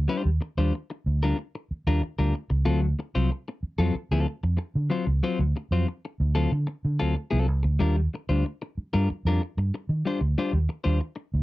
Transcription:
0.08 0.29 G3 medium
0.08 0.23 D4 medium
0.08 0.23 F4 medium
0.08 0.23 C5 loud
0.24 0.38 D#2 medium
0.24 muted clean electric guitar stroke soft
0.41 muted clean electric guitar stroke soft
0.57 0.70 D#2 medium
0.57 0.73 G3 medium
0.57 0.73 D4 medium
0.57 0.73 F4 medium
0.57 0.73 C5 medium
0.74 muted clean electric guitar stroke soft
0.90 muted clean electric guitar stroke soft
1.06 1.32 D2 medium
1.23 1.36 G3 medium
1.23 1.37 D4 medium
1.23 1.37 F4 medium
1.23 1.38 A#4 medium
1.38 muted clean electric guitar stroke soft
1.55 muted clean electric guitar stroke soft
1.71 muted fingered electric bass stroke soft
1.87 2.00 D#2 medium
1.87 2.02 G3 medium
1.87 2.02 D4 medium
1.87 2.02 F4 medium
1.87 2.02 A#4 medium
2.03 muted fingered electric bass stroke soft
2.19 2.32 D2 medium
2.19 2.33 G3 medium
2.19 2.34 D4 medium
2.19 2.34 F4 medium
2.19 2.34 A#4 medium
2.35 muted clean electric guitar stroke soft
2.50 2.64 C#2 medium
2.50 muted clean electric guitar stroke soft
2.65 2.93 D2 loud
2.65 2.85 F#3 medium
2.65 2.81 C4 medium
2.65 2.81 F4 loud
2.65 2.80 A4 medium
2.99 muted clean electric guitar stroke soft
3.15 3.28 C2 medium
3.15 3.30 F#3 medium
3.15 3.30 C4 medium
3.15 3.30 F4 medium
3.15 3.30 C5 medium
3.31 muted clean electric guitar stroke soft
3.48 muted clean electric guitar stroke soft
3.63 muted fingered electric bass stroke soft
3.78 3.92 F2 medium
3.78 3.94 F#3 medium
3.78 3.95 C4 medium
3.78 3.94 F4 medium
3.78 3.95 A4 medium
3.95 muted clean electric guitar stroke soft
3.95 muted fingered electric bass stroke soft
4.11 4.24 D2 medium
4.11 4.26 F#3 medium
4.11 4.27 C4 medium
4.11 4.27 F4 medium
4.11 4.27 A4 medium
4.27 muted clean electric guitar stroke soft
4.43 4.57 F2 medium
4.43 muted clean electric guitar stroke soft
4.57 muted clean electric guitar stroke soft
4.75 4.89 D3 loud
4.90 5.06 F#3 medium
4.90 5.06 C4 medium
4.90 5.06 F4 medium
4.90 5.06 C5 medium
5.07 5.20 C#2 medium
5.07 muted clean electric guitar stroke soft
5.23 5.43 F#3 medium
5.23 5.40 C4 medium
5.23 5.39 F4 medium
5.23 5.40 C5 medium
5.39 5.53 D2 medium
5.39 muted clean electric guitar stroke soft
5.56 muted clean electric guitar stroke soft
5.71 5.84 F2 medium
5.71 5.87 F#3 medium
5.71 5.87 C4 medium
5.71 5.88 F4 medium
5.71 5.87 C5 medium
5.88 muted clean electric guitar stroke soft
6.05 muted clean electric guitar stroke soft
6.20 6.46 D2 medium
6.35 6.51 F#3 medium
6.35 6.51 C4 medium
6.35 6.52 F4 medium
6.35 6.52 A4 medium
6.52 6.65 D3 loud
6.52 muted clean electric guitar stroke soft
6.67 muted clean electric guitar stroke medium
6.85 6.98 D3 loud
6.99 7.14 D2 medium
6.99 7.15 F#3 medium
6.99 7.15 C4 medium
6.99 7.15 F4 medium
6.99 7.15 A4 medium
7.31 7.48 C2 medium
7.31 7.47 F#3 medium
7.31 7.46 C4 medium
7.31 7.47 F4 medium
7.31 7.47 A4 medium
7.48 7.62 C#2 medium
7.48 muted clean electric guitar stroke soft
7.63 7.78 D2 medium
7.63 muted clean electric guitar stroke soft
7.79 8.06 D#2 loud
7.79 8.00 G3 medium
7.79 7.96 D4 medium
7.79 7.96 F4 medium
7.79 7.96 A#4 medium
7.97 muted clean electric guitar stroke soft
8.14 muted clean electric guitar stroke soft
8.29 8.42 D2 medium
8.29 8.44 G3 medium
8.29 8.45 D4 medium
8.29 8.44 F4 medium
8.29 8.44 C5 medium
8.45 muted clean electric guitar stroke soft
8.62 muted clean electric guitar stroke medium
8.78 muted fingered electric bass stroke medium
8.93 9.07 G2 medium
8.93 9.08 G3 medium
8.93 9.08 D4 medium
8.93 9.09 F4 medium
8.93 9.09 A#4 medium
9.09 muted clean electric guitar stroke soft
9.09 muted fingered electric bass stroke soft
9.25 9.38 F2 medium
9.25 9.41 G3 medium
9.25 9.41 D4 medium
9.25 9.42 F4 medium
9.25 9.42 A#4 medium
9.42 muted clean electric guitar stroke soft
9.57 9.70 G2 medium
9.57 muted clean electric guitar stroke soft
9.74 muted clean electric guitar stroke soft
9.89 10.02 D#3 loud
10.05 10.21 G3 medium
10.05 10.21 D4 medium
10.05 10.21 F4 medium
10.05 10.21 C5 medium
10.21 10.34 D2 medium
10.21 muted clean electric guitar stroke soft
10.38 10.57 G3 medium
10.38 10.53 D4 medium
10.38 10.52 F4 medium
10.38 10.53 C5 medium
10.53 10.66 D#2 medium
10.53 muted clean electric guitar stroke soft
10.69 muted clean electric guitar stroke medium
10.84 10.99 D#2 medium
10.84 10.99 G3 soft
10.84 10.99 D4 medium
10.84 11.00 F4 medium
10.84 11.00 C5 medium
11.00 muted clean electric guitar stroke soft
11.16 muted clean electric guitar stroke soft
11.34 11.42 D2 medium

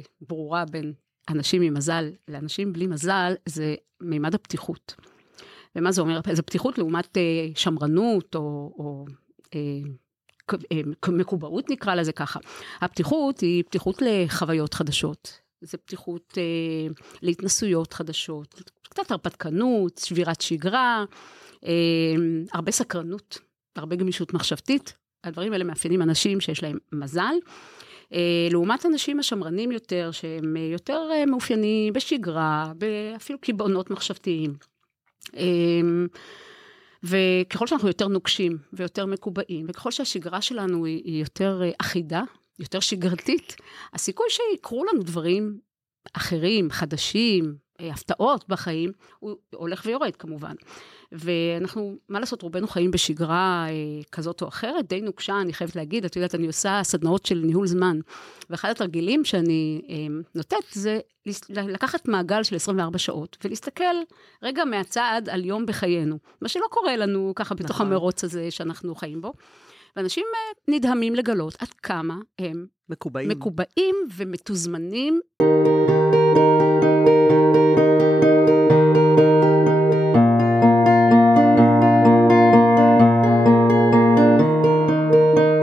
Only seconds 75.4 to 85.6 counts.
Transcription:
75.40 75.87 D#3 medium
75.40 76.35 D#4 medium
75.40 75.88 G4 medium
75.40 75.65 A#4 soft
75.65 76.12 A#4 soft
75.88 77.29 D#3 medium
75.88 76.59 G4 soft
76.13 76.36 A#4 soft
76.35 76.82 D#4 medium
76.35 77.06 A#4 medium
76.60 77.30 G4 soft
76.82 77.76 D#4 medium
77.06 77.54 A#4 medium
77.29 78.69 D#3 medium
77.29 77.99 G4 soft
77.54 77.77 A#4 medium
77.77 78.21 D#4 medium
77.77 78.47 A#4 medium
78.00 78.68 G4 medium
78.22 78.67 D#4 medium
78.47 78.94 A#4 medium
78.70 80.14 D#3 medium
78.70 79.41 G4 soft
78.95 79.17 A#4 soft
79.17 79.65 D#4 medium
79.17 79.90 A#4 medium
79.42 80.12 G4 medium
79.66 80.12 D#4 medium
79.92 80.12 A#4 soft
80.14 81.57 A#2 medium
80.39 80.86 F4 soft
80.62 81.11 A#3 medium
80.86 81.81 F4 medium
81.11 82.05 A#3 medium
81.36 82.77 D4 medium
81.57 82.98 A#2 medium
81.82 82.29 F4 medium
82.05 82.53 A#3 medium
82.30 82.97 F4 medium
82.53 83.26 A#3 medium
82.77 82.97 D4 medium
82.99 84.41 A#2 medium
83.23 83.68 G#4 soft
83.46 83.92 A#3 medium
83.70 84.38 G#4 medium
83.92 84.39 A#3 medium
84.17 84.38 D4 medium
84.39 85.63 D#3 medium
84.64 85.12 A#4 medium
84.88 85.35 D#4 medium
85.13 85.63 A#4 medium
85.36 85.63 D#4 medium

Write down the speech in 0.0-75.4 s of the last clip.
ברורה בין אנשים עם מזל לאנשים בלי מזל זה מימד הפתיחות. ומה זה אומר? זה פתיחות לעומת אה, שמרנות או, או אה, אה, מקובעות נקרא לזה ככה. הפתיחות היא פתיחות לחוויות חדשות. זה פתיחות אה, להתנסויות חדשות, קצת הרפתקנות, שבירת שגרה, אה, הרבה סקרנות, הרבה גמישות מחשבתית. הדברים האלה מאפיינים אנשים שיש להם מזל. אה, לעומת אנשים השמרנים יותר, שהם יותר אה, מאופיינים בשגרה, אפילו קיבעונות מחשבתיים. אה, וככל שאנחנו יותר נוקשים ויותר מקובעים, וככל שהשגרה שלנו היא יותר אחידה, יותר שגרתית, הסיכוי שיקרו לנו דברים אחרים, חדשים, הפתעות בחיים, הוא הולך ויורד כמובן. ואנחנו, מה לעשות, רובנו חיים בשגרה אה, כזאת או אחרת, די נוקשה, אני חייבת להגיד, את יודעת, אני עושה סדנאות של ניהול זמן, ואחד התרגילים שאני אה, נותנת זה לקחת מעגל של 24 שעות, ולהסתכל רגע מהצד על יום בחיינו, מה שלא קורה לנו ככה בתוך נכון. המרוץ הזה שאנחנו חיים בו. ואנשים אה, נדהמים לגלות עד כמה הם מקובעים, מקובעים ומתוזמנים